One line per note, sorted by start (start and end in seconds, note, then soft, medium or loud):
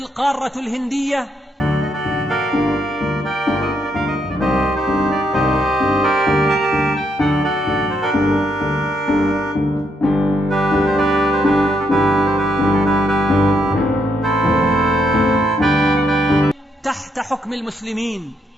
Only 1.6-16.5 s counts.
1.60 1.78 D2 medium
1.60 1.78 D3 medium
1.60 1.78 F#3 medium
1.60 1.78 A3 medium
1.60 1.78 F#4 medium
1.60 1.92 F#4 medium
1.60 1.92 A4 medium
1.60 1.80 D5 medium
1.82 1.87 D#5 medium
1.93 2.49 F#4 medium
1.93 2.49 A4 medium
1.93 2.26 D5 medium
2.05 2.25 A1 medium
2.05 2.25 A2 soft
2.05 2.25 D3 soft
2.05 2.25 F#3 soft
2.05 2.25 A3 soft
2.05 2.25 F#4 medium
2.30 3.20 A#4 medium
2.30 3.20 D5 medium
2.30 2.96 F5 medium
2.53 2.73 G1 medium
2.53 2.73 G2 medium
2.53 2.72 D3 medium
2.53 2.72 G3 medium
2.53 2.73 A#3 medium
2.53 2.73 F4 medium
3.00 3.20 D2 medium
3.00 3.20 D3 medium
3.00 3.20 G3 soft
3.00 3.20 A#3 soft
3.00 3.20 F4 soft
3.24 4.14 A#4 medium
3.24 3.83 D5 medium
3.24 3.57 G5 medium
3.47 3.67 G1 medium
3.47 3.67 G2 medium
3.47 3.67 D3 medium
3.47 3.67 G3 medium
3.47 3.67 A#3 medium
3.47 3.67 F4 medium
3.61 3.71 D#5 medium
3.84 3.89 D5 medium
3.94 4.14 D2 medium
3.94 4.14 D3 medium
3.94 4.14 G3 soft
3.94 4.14 A#3 soft
3.94 4.14 F4 medium
3.94 4.06 F5 medium
4.08 4.28 D#5 medium
4.24 4.30 A1 soft
4.29 4.35 A#1 medium
4.29 4.35 D5 medium
4.35 4.41 B1 medium
4.40 4.60 C2 medium
4.40 4.60 C3 medium
4.40 4.60 D#3 medium
4.40 4.60 G3 medium
4.40 4.60 C4 medium
4.40 4.60 G4 medium
4.40 4.75 G4 medium
4.40 4.75 C5 medium
4.40 4.73 D#5 medium
4.76 5.65 D#4 medium
4.76 5.32 G4 medium
4.76 5.09 C5 medium
4.87 5.07 G1 medium
4.87 5.07 G2 medium
4.87 5.07 D#3 soft
4.87 5.07 G3 soft
4.87 5.07 C4 soft
4.87 5.07 G4 medium
5.11 5.21 D5 medium
5.34 5.53 C2 medium
5.34 5.53 C3 medium
5.34 5.53 D#3 medium
5.34 5.53 G3 medium
5.34 5.53 C4 medium
5.34 6.02 G4 medium
5.34 5.53 G4 medium
5.34 6.23 C5 medium
5.34 6.06 D#5 medium
5.80 6.00 G1 medium
5.80 6.00 G2 medium
5.80 6.00 D#3 soft
5.80 6.00 G3 soft
5.80 6.00 C4 soft
5.80 6.00 G4 medium
6.03 6.93 G4 medium
6.03 6.93 A#4 medium
6.03 6.47 D5 loud
6.26 6.46 D2 medium
6.26 6.46 D3 medium
6.26 6.46 G3 medium
6.26 6.46 A#3 medium
6.26 6.46 G4 medium
6.49 6.57 A5 loud
6.56 6.64 A#5 medium
6.63 6.97 A5 medium
6.72 6.93 D2 medium
6.72 6.93 D3 medium
6.72 6.93 G3 soft
6.72 6.93 A#3 soft
6.72 6.93 G4 medium
6.96 7.18 G5 medium
7.19 7.39 D2 medium
7.19 7.39 D3 medium
7.19 7.39 F#3 medium
7.19 7.39 A3 medium
7.19 7.39 D4 medium
7.19 7.39 A4 medium
7.19 7.43 A4 medium
7.19 7.42 D5 medium
7.19 7.30 F#5 medium
7.44 8.10 F#4 medium
7.44 8.10 A4 medium
7.44 7.92 D5 loud
7.67 7.86 A1 medium
7.67 7.87 A2 medium
7.67 7.86 F#3 soft
7.67 7.86 A3 soft
7.67 7.87 D4 soft
7.67 7.87 A4 medium
7.90 8.02 C5 medium
8.02 9.52 D4 medium
8.02 9.51 A#4 medium
8.13 8.33 G1 medium
8.13 8.33 G2 medium
8.13 8.33 G3 medium
8.13 8.33 A#3 medium
8.13 8.33 D4 medium
8.13 8.33 A4 medium
8.60 8.80 D2 medium
8.60 8.80 D3 medium
8.60 8.80 G3 soft
8.60 8.80 A#3 soft
8.60 8.80 D4 soft
8.60 8.81 A4 medium
9.08 9.28 G1 medium
9.08 9.28 G2 medium
9.08 9.28 G3 medium
9.08 9.28 A#3 medium
9.08 9.28 D4 medium
9.08 9.28 A4 medium
9.55 9.76 D2 medium
9.55 9.75 D3 medium
9.55 9.75 G3 soft
9.55 9.76 A#3 soft
9.55 9.75 D4 soft
9.55 9.76 A4 soft
10.01 10.70 G1 medium
10.01 10.70 G2 medium
10.01 10.69 D3 medium
10.01 10.70 G3 medium
10.01 10.71 B3 medium
10.01 10.71 G4 medium
10.50 11.40 D4 medium
10.50 10.97 G4 medium
10.50 10.87 B4 loud
10.71 11.40 D2 medium
10.71 10.73 D3 medium
10.71 11.40 D3 medium
10.71 11.40 G3 medium
10.71 11.41 B3 medium
10.71 11.41 G4 medium
10.86 10.97 C5 loud
10.98 11.43 G4 medium
10.98 11.43 B4 medium
10.98 11.30 D5 loud
11.33 11.43 C5 medium
11.44 11.64 G1 medium
11.44 11.64 G2 loud
11.44 11.64 D3 medium
11.44 11.64 G3 medium
11.44 11.64 B3 medium
11.44 11.88 D4 medium
11.44 11.64 G4 medium
11.44 11.88 G4 medium
11.44 11.80 B4 loud
11.79 11.84 A4 medium
11.89 12.57 G1 medium
11.89 11.91 G2 medium
11.89 12.57 G2 medium
11.89 12.56 E3 medium
11.89 12.57 G3 medium
11.89 12.57 B3 medium
11.89 12.36 E4 medium
11.89 12.36 G4 medium
11.89 12.26 B4 loud
11.93 12.58 G4 medium
12.26 12.38 C5 medium
12.37 12.83 E4 medium
12.37 12.84 G4 medium
12.37 12.73 B4 loud
12.59 13.26 G1 medium
12.59 12.60 G2 medium
12.59 13.26 G2 medium
12.59 13.26 E3 medium
12.59 13.26 G3 medium
12.59 13.27 B3 medium
12.59 13.27 G4 medium
12.73 12.83 A4 medium
12.85 13.06 E4 medium
12.85 13.06 G4 medium
12.85 13.06 B4 medium
13.08 13.72 E4 medium
13.08 13.72 G4 medium
13.08 13.50 B4 medium
13.30 13.49 G1 medium
13.30 13.49 G2 medium
13.30 13.49 E3 medium
13.30 13.49 G3 medium
13.30 13.49 B3 medium
13.30 13.49 G4 medium
13.59 13.64 F#1 medium
13.65 13.70 G1 medium
13.70 13.76 G#1 medium
13.70 14.40 E3 medium
13.75 14.41 A1 medium
13.75 14.41 A2 medium
13.75 14.41 A3 medium
13.75 14.42 C4 medium
13.75 14.42 A4 medium
14.23 15.57 E4 medium
14.23 15.57 A4 medium
14.23 15.57 C5 loud
14.43 15.11 E1 medium
14.43 15.11 E2 medium
14.43 15.10 E3 medium
14.43 15.10 A3 medium
14.43 15.11 C4 medium
14.43 15.12 A4 medium
15.13 15.33 A1 medium
15.13 15.33 A2 medium
15.13 15.33 E3 medium
15.13 15.33 A3 medium
15.13 15.33 C4 medium
15.13 15.34 A4 medium
15.58 16.27 D2 medium
15.58 15.59 D3 medium
15.58 16.27 D3 medium
15.58 16.26 G3 medium
15.58 16.27 B3 medium
15.58 16.06 B4 medium
15.58 16.06 D5 medium
15.58 15.94 G5 loud
15.62 16.28 G4 medium
15.96 16.01 F#5 medium
16.07 16.51 B4 medium
16.07 16.51 D5 medium
16.07 16.40 G5 loud
16.29 16.50 D2 medium
16.29 16.50 D3 medium
16.29 16.50 G3 medium
16.29 16.50 B3 medium
16.29 16.50 G4 medium
16.42 16.47 E5 medium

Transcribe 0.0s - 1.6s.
القارة الهندية